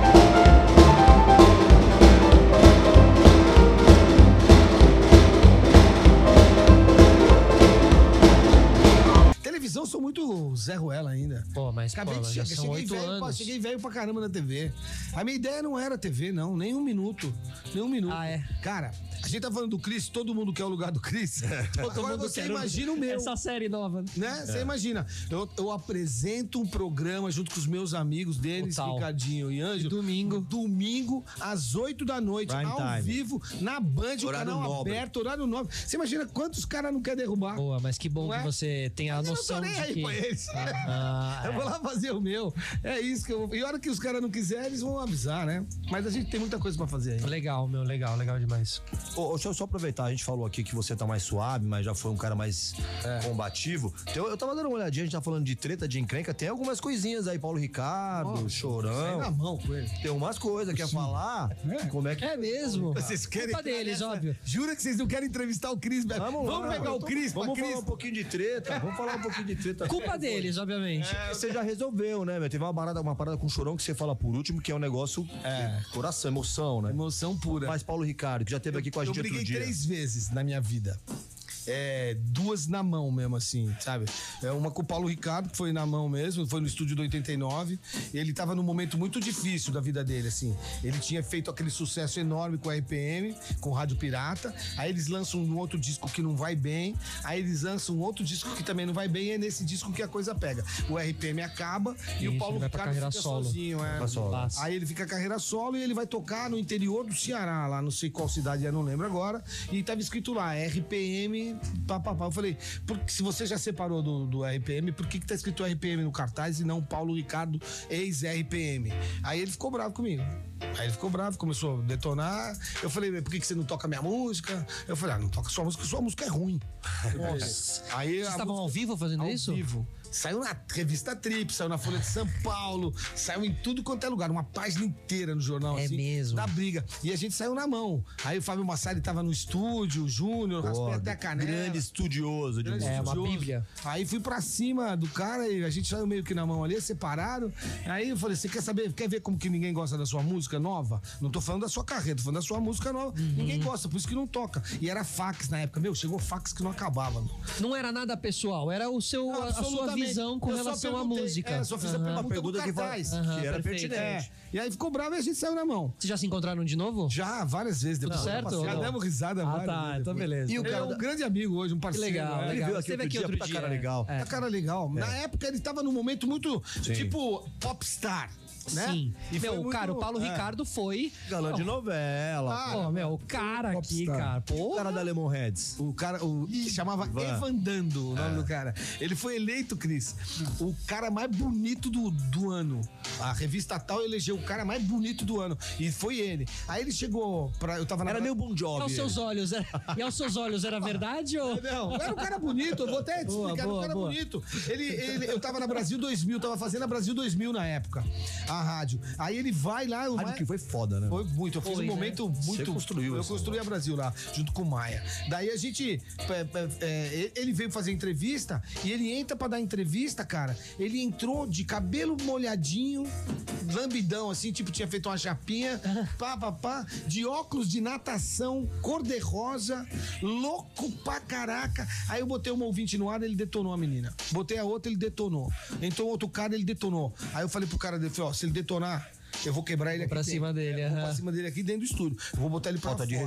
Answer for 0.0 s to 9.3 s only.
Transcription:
0.02 A1 F4 A4 C5 F5 G5 A5, snare
0.07 C4
0.13 A1 F3 C4 F4 A4 C5 F5 A5, snare, hi-hat pedal
0.34 C4 F4 A4 C5 F5 A5, muted upright bass stroke, snare
0.45 C2 F3 C4 F4 A4 C5 F5 A5, kick, snare
0.64 F4 A4 C5 F5 A5, muted upright bass stroke, snare
0.69 C4
0.76 D2 F3 C4 F4 A4 C5 F5 A5 C6, snare, hi-hat pedal
0.87 A5
0.96 C4 F4 A4 C5 F5 G5 A5, muted upright bass stroke, snare
1.07 C2 C3 G3 C4 E4 G4 C5 E5 G5 C6, kick, snare
1.18 A5
1.27 E2 C4 E4 G4 C5 E5 G5, snare
1.38 F#1 C3 G3 C4 E4 G4 C5 E5 G5 C6, snare, hi-hat pedal
1.58 E4 G4 C5 E5 G5, muted upright bass stroke, snare
1.62 C4
1.69 G1 G3 B3 D4 B4 D5 G5, kick, snare
1.74 G4
1.80 snare
1.89 G3 B3 D4 G4 B4 D5 G5, muted upright bass stroke, snare
2.00 B1 G2 D3 G3 B3 D4 G4 B4 D5 G5, snare, hi-hat pedal
2.20 B3 D4 G4 B4 D5 A5, muted upright bass stroke, snare
2.24 G3
2.31 C2 C3 E3 G3 C4 E4 G4, kick, snare
2.49 E2 G4 C5 D5, snare
2.54 C4 D#5
2.58 snare
2.63 E2 C3 G3 C4 E4 G4 C5 D#5, kick, snare, hi-hat pedal
2.83 E4 G4 C5 D#5, muted upright bass stroke, snare
2.87 C4
2.94 G2 E3 G3 C4 E4 G4 C5, kick, snare
3.13 C4 E4 G4 C5, muted upright bass stroke, snare
3.20 snare
3.25 E2 C3 G3 C4 E4 G4 C5, kick, snare, hi-hat pedal
3.45 C4 G4 A#4, muted upright bass stroke, snare
3.51 snare
3.56 C2 C3 G3 C4 E4 G4 A#4, kick, snare
3.76 E2 C4 E4 G4 A#4, snare
3.82 snare
3.87 E2 C3 G3 C4 E4 G4 C5, kick, snare, hi-hat pedal
4.06 E3 G3 C4 E4 G4, muted upright bass stroke, snare
4.18 G2 G3 C4 E4 G4, kick, snare
4.38 C4 E4 G4, muted upright bass stroke, snare
4.44 snare
4.49 E2 C3 G3 C4 E4 G4, kick, snare, hi-hat pedal
4.69 C4 E4 G4, muted upright bass stroke, snare
4.75 snare
4.80 C2 C3 E3 G3 C4 E4 G4, kick, snare
4.99 E2 C4 E4 G4, snare
5.06 snare
5.11 E2 C3 G3 C4 E4 G4, kick, snare, hi-hat pedal
5.31 C4 E4 G4, snare
5.42 G2 G3 C4 E4 G4, kick, snare
5.62 E3 G3 C4 E4 G4, muted upright bass stroke, snare
5.69 snare
5.73 E2 C3 G3 C4 E4 G4, kick, snare, hi-hat pedal
5.93 C4 E4 G4, snare
6.00 snare
6.05 C2 C3 E3 G3 C4 E4 G4, kick, snare
6.22 E2 G4 C5 D5
6.26 C4 E4 D#5, snare
6.31 snare
6.35 E2 C3 G3 C4 E4 G4 C5 D#5, kick, snare, hi-hat pedal
6.55 C4 E4 G4 C5 D#5, muted upright bass stroke, snare
6.67 G2 G3 C4 E4 G4 C5, kick, snare
6.87 C4 E4 G4 C5, muted upright bass stroke, snare
6.97 E2 C3 G3 C4 E4 G4 C5, kick, snare, hi-hat pedal
7.17 C4 E4 G4 A#4, muted upright bass stroke, snare
7.24 F3, snare
7.29 F1 C4 F4 A4 C5, kick, snare
7.48 A1 C4 F4 A4 C5, snare
7.55 snare
7.59 A1 F3 C4 F4 A4 C5, kick, snare, hi-hat pedal
7.80 F3 A3 C4 F4 A4, muted upright bass stroke, snare
7.90 C2 F3 C4 F4 A4, kick, snare
8.10 C4 F4 A4, muted upright bass stroke, snare
8.21 A1 F3 C4 F4 A4, kick, snare, hi-hat pedal
8.40 C4 F4 A4, muted upright bass stroke, snare
8.48 snare
8.52 F1 F3 A3 C4 F4 A4, kick, snare
8.72 A1 C4 F4 A4, snare
8.79 snare
8.84 A1 F3 C4 F4 A4, kick, snare, hi-hat pedal
9.03 C4 A4 D6, muted upright bass stroke, snare
9.12 C2 F3 C4 B5, kick, snare
9.17 F4 A4 C6

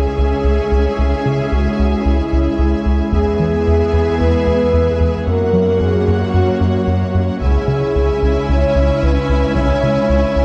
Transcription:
Already playing: C#2 G#3 C#4 E4 G#4 C#5 E5 G#5
0.18 C#2
0.44 C#2
0.72 C#2
0.98 C#2 G#4
1.26 C#3
1.52 C#2 F#4
1.79 C#2
2.06 C#2 E4
2.33 C#2
2.59 C#2 E4
2.86 C#2
3.12 E2 B3 G#4 E5 G#5, taiko
3.40 E3
3.68 E2
3.93 E2
4.18 E2 B4
4.47 E2
4.74 E2
5.00 E2
5.26 F#2 F#3 A#3 C#4 F#4 A#4 C#5 F#5
5.53 F#3
5.80 F#2 G#4
6.08 F#2
6.34 F#2 F#4
6.61 F#2
6.87 F#2
7.15 F#2
7.41 C#2 G#3 C#4 E4 G#4 E5 G#5, taiko
7.68 C#3
7.95 C#2
8.22 C#2
8.49 C#2 C#5
8.75 C#2
9.03 C#2 B4
9.29 C#2
9.55 C#2 C#5, taiko
9.83 C#3
10.09 C#2
10.36 C#2

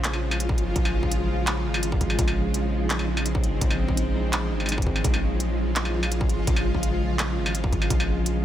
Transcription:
Already playing: A#1 C#3 F3 G#3 F4
0.04 clap, closed hi-hat
0.13 struck metal
0.31 struck metal
0.40 closed hi-hat
0.49 kick
0.58 closed hi-hat
0.76 A#1, kick, closed hi-hat
0.85 struck metal
1.03 kick
1.11 closed hi-hat
1.47 clap, closed hi-hat, struck metal
1.65 G#1
1.74 struck metal
1.83 closed hi-hat
1.92 kick
2.01 G#1, kick, closed hi-hat
2.10 struck metal
2.18 A#1 C4 D#4, kick, closed hi-hat
2.28 struck metal
2.54 closed hi-hat
2.90 clap, closed hi-hat
2.99 struck metal
3.17 struck metal
3.26 closed hi-hat
3.35 kick
3.44 closed hi-hat
3.61 A#1, kick, closed hi-hat
3.71 struck metal
3.88 kick
3.97 closed hi-hat
4.33 clap, closed hi-hat, struck metal
4.51 G#1
4.60 struck metal
4.66 closed hi-hat, struck metal
4.72 struck metal
4.78 kick
4.82 closed hi-hat
4.86 G#1, kick
4.96 struck metal
5.04 A#1 F4, kick, closed hi-hat
5.14 struck metal
5.40 closed hi-hat
5.76 clap, closed hi-hat
5.85 struck metal
6.03 struck metal
6.12 closed hi-hat
6.21 kick
6.29 closed hi-hat
6.47 A#1, kick, closed hi-hat
6.56 struck metal
6.74 kick
6.83 closed hi-hat
7.19 clap, closed hi-hat, struck metal
7.37 G#1
7.46 struck metal
7.55 closed hi-hat
7.64 kick
7.72 G#1, kick, closed hi-hat
7.82 struck metal
7.90 A#1 A#3 C4, kick, closed hi-hat
8.00 struck metal
8.26 closed hi-hat

